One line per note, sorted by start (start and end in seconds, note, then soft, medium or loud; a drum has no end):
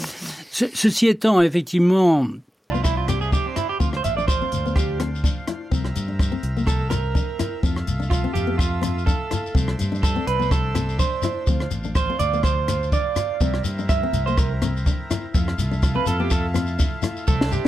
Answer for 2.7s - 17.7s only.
2.70 3.36 C2 medium
2.70 5.68 D4 medium
2.70 3.79 E4 medium
2.70 2.83 F4 medium
2.70 5.68 C5 medium
2.74 2.92 B3 medium
2.74 shekere soft
2.84 2.97 E4 medium
2.84 kick medium
2.84 cross-stick medium
2.84 shekere medium
2.97 3.08 F4 medium
3.08 3.27 C4 medium
3.08 3.21 G4 medium
3.08 cross-stick medium
3.08 closed hi-hat soft
3.08 shekere loud
3.21 3.32 G#4 medium
3.21 shekere soft
3.32 3.51 D4 medium
3.32 3.46 G4 medium
3.32 kick medium
3.32 shekere medium
3.46 3.57 C4 medium
3.56 3.69 E4 medium
3.56 cross-stick medium
3.56 closed hi-hat soft
3.56 shekere medium
3.69 3.80 G4 medium
3.80 3.99 D2 loud
3.80 3.99 C4 medium
3.80 3.88 F4 medium
3.80 5.71 F4 medium
3.80 kick medium
3.80 shekere medium
3.93 4.04 C5 medium
3.93 cross-stick medium
4.04 4.42 A1 medium
4.04 4.16 E5 loud
4.04 closed hi-hat medium
4.04 shekere medium
4.17 4.36 D4 medium
4.17 4.27 D5 medium
4.17 shekere soft
4.27 4.73 C5 medium
4.27 kick medium
4.27 cross-stick medium
4.27 shekere medium
4.42 4.60 C4 medium
4.52 5.28 D2 medium
4.52 closed hi-hat medium
4.52 shekere medium
4.66 4.84 B3 medium
4.66 shekere soft
4.76 4.99 G4 medium
4.76 kick medium
4.76 cross-stick medium
4.76 shekere medium
5.00 5.19 C4 medium
5.00 muted clean electric guitar stroke medium
5.00 cross-stick medium
5.00 closed hi-hat medium
5.15 shekere soft
5.24 5.43 D4 medium
5.24 kick medium
5.24 shekere medium
5.47 5.66 E4 medium
5.47 cross-stick medium
5.47 closed hi-hat soft
5.71 5.91 C2 loud
5.71 5.90 C4 medium
5.71 7.62 C4 medium
5.71 7.62 A#4 medium
5.71 11.44 E5 medium
5.71 kick loud
5.71 shekere medium
5.85 cross-stick medium
5.96 6.34 G2 medium
5.96 closed hi-hat soft
5.96 shekere medium
6.08 6.27 D4 medium
6.19 kick medium
6.19 cross-stick medium
6.19 shekere medium
6.32 6.51 C4 medium
6.43 7.19 C2 medium
6.43 closed hi-hat soft
6.57 6.75 A#3 medium
6.57 shekere soft
6.67 6.90 A4 medium
6.67 kick medium
6.67 cross-stick medium
6.67 shekere medium
6.90 7.59 A#4 medium
6.90 muted nylon-string guitar stroke medium
6.90 cross-stick medium
6.90 closed hi-hat soft
6.90 shekere medium
7.15 7.33 D4 medium
7.15 kick medium
7.15 shekere medium
7.39 7.58 E4 medium
7.39 cross-stick medium
7.39 closed hi-hat soft
7.39 shekere medium
7.63 7.82 F2 loud
7.63 7.82 C4 medium
7.63 9.54 F4 medium
7.63 9.54 A4 medium
7.63 kick medium
7.63 shekere medium
7.76 cross-stick medium
7.87 8.25 C2 medium
7.87 closed hi-hat soft
7.87 shekere medium
8.00 8.18 D4 medium
8.00 shekere soft
8.10 8.33 F4 medium
8.10 kick medium
8.10 cross-stick medium
8.10 shekere medium
8.24 8.42 C4 medium
8.34 9.11 F2 medium
8.34 8.57 G4 loud
8.34 closed hi-hat medium
8.34 shekere medium
8.47 8.66 B3 medium
8.58 9.03 F4 medium
8.58 kick medium
8.58 cross-stick medium
8.58 shekere medium
8.81 9.00 C4 medium
8.81 cross-stick medium
8.81 closed hi-hat medium
8.81 shekere medium
8.98 shekere soft
9.06 9.25 D4 medium
9.06 9.75 A4 medium
9.06 kick medium
9.06 shekere medium
9.31 9.49 E4 medium
9.31 cross-stick medium
9.31 closed hi-hat medium
9.31 shekere medium
9.46 shekere soft
9.54 9.74 C2 loud
9.54 9.73 C4 medium
9.54 13.36 D4 medium
9.54 13.36 C5 medium
9.54 kick medium
9.54 shekere medium
9.68 cross-stick medium
9.79 10.17 G2 medium
9.79 closed hi-hat soft
9.79 shekere loud
9.92 10.10 D4 medium
9.92 shekere soft
10.03 10.27 A4 medium
10.03 kick loud
10.03 cross-stick medium
10.03 shekere medium
10.16 10.34 C4 medium
10.27 11.03 C2 medium
10.27 10.51 B4 loud
10.27 closed hi-hat soft
10.40 10.58 B3 medium
10.40 shekere soft
10.51 10.97 A4 medium
10.51 kick medium
10.51 cross-stick medium
10.51 shekere medium
10.75 10.93 C4 medium
10.75 cross-stick medium
10.75 closed hi-hat soft
10.75 shekere medium
10.89 shekere soft
10.99 11.18 D4 medium
10.99 11.68 C5 medium
10.99 kick medium
10.99 shekere medium
11.22 11.42 E4 medium
11.22 cross-stick medium
11.22 closed hi-hat soft
11.22 shekere medium
11.47 11.66 D2 loud
11.47 11.67 C4 medium
11.47 13.39 F4 medium
11.47 kick medium
11.47 shekere medium
11.60 cross-stick medium
11.71 12.10 A1 medium
11.71 closed hi-hat soft
11.71 shekere medium
11.84 12.03 D4 medium
11.84 shekere soft
11.95 12.19 C5 medium
11.95 kick medium
11.95 cross-stick medium
11.95 shekere medium
12.10 12.28 C4 medium
12.19 12.96 D2 medium
12.19 12.43 D5 loud
12.19 closed hi-hat medium
12.19 shekere medium
12.33 12.52 B3 medium
12.33 shekere soft
12.43 12.89 C5 medium
12.43 kick medium
12.43 cross-stick medium
12.43 shekere medium
12.68 cross-stick medium
12.68 closed hi-hat medium
12.68 shekere medium
12.83 shekere soft
12.92 13.11 D4 medium
12.92 13.61 D5 medium
12.92 kick medium
12.92 shekere medium
13.16 cross-stick medium
13.16 closed hi-hat medium
13.16 shekere loud
13.41 13.60 C2 loud
13.41 13.60 C4 medium
13.41 15.33 C4 medium
13.41 17.24 E4 medium
13.41 15.33 A#4 medium
13.41 kick medium
13.41 shekere medium
13.54 cross-stick medium
13.64 14.03 G2 medium
13.64 closed hi-hat medium
13.64 shekere loud
13.79 13.97 D4 medium
13.79 shekere soft
13.89 14.24 E5 medium
13.89 kick loud
13.89 cross-stick medium
13.89 shekere medium
14.03 14.21 C4 medium
14.13 14.89 C2 medium
14.13 closed hi-hat medium
14.13 shekere medium
14.26 14.46 A#3 medium
14.26 14.37 C5 medium
14.26 shekere soft
14.37 14.52 A#4 medium
14.37 kick medium
14.37 cross-stick medium
14.37 shekere medium
14.62 14.80 C4 medium
14.62 cross-stick medium
14.62 closed hi-hat medium
14.62 shekere medium
14.77 shekere soft
14.86 15.05 D4 medium
14.86 kick medium
14.86 shekere medium
15.11 15.29 E4 medium
15.11 cross-stick medium
15.11 closed hi-hat soft
15.11 shekere medium
15.34 15.53 F2 loud
15.34 15.53 C4 medium
15.34 17.26 F4 medium
15.34 17.26 A4 medium
15.34 kick medium
15.34 shekere medium
15.48 cross-stick medium
15.58 15.96 C2 medium
15.58 closed hi-hat soft
15.58 shekere loud
15.71 15.90 D4 medium
15.71 shekere soft
15.83 kick medium
15.83 cross-stick medium
15.83 shekere medium
15.95 16.14 C4 medium
15.95 16.07 B4 medium
16.06 16.83 F2 loud
16.06 16.20 A4 loud
16.06 closed hi-hat medium
16.06 shekere medium
16.20 16.38 B3 medium
16.20 16.31 G4 medium
16.30 16.46 A4 medium
16.30 kick medium
16.30 cross-stick medium
16.30 shekere medium
16.54 16.73 C4 medium
16.54 cross-stick medium
16.54 closed hi-hat medium
16.54 shekere medium
16.67 shekere soft
16.79 16.97 D4 medium
16.79 kick medium
16.79 shekere medium
17.02 17.21 E4 medium
17.02 cross-stick medium
17.02 closed hi-hat medium
17.02 shekere loud
17.17 shekere soft
17.27 17.57 C2 loud
17.27 17.68 D4 medium
17.27 17.68 E4 medium
17.27 17.51 A4 medium
17.27 17.68 C5 medium
17.27 muted nylon-string guitar stroke medium
17.27 kick loud
17.27 shekere medium
17.41 snare medium
17.52 17.68 G4 medium
17.52 shekere loud
17.65 17.68 D4 medium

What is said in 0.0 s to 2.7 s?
ceci étant, effectivement,